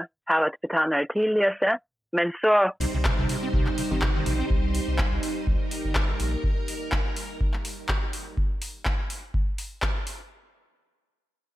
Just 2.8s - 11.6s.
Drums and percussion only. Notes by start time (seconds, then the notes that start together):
2.81 open hi-hat
3.05 kick, clap
3.29 open hi-hat
3.54 kick
3.66 clap
3.78 open hi-hat
4.02 kick, clap
4.26 open hi-hat
4.50 kick
4.75 open hi-hat
4.98 kick, clap
5.23 open hi-hat
5.47 kick
5.71 open hi-hat
5.95 kick, clap
6.20 open hi-hat
6.44 kick
6.68 open hi-hat
6.92 kick, clap
7.16 open hi-hat
7.41 kick
7.54 clap
7.65 open hi-hat
7.89 kick, clap
8.13 open hi-hat
8.37 kick
8.62 open hi-hat
8.85 kick, clap
9.10 open hi-hat
9.34 kick
9.58 open hi-hat
9.82 kick, clap
10.07 open hi-hat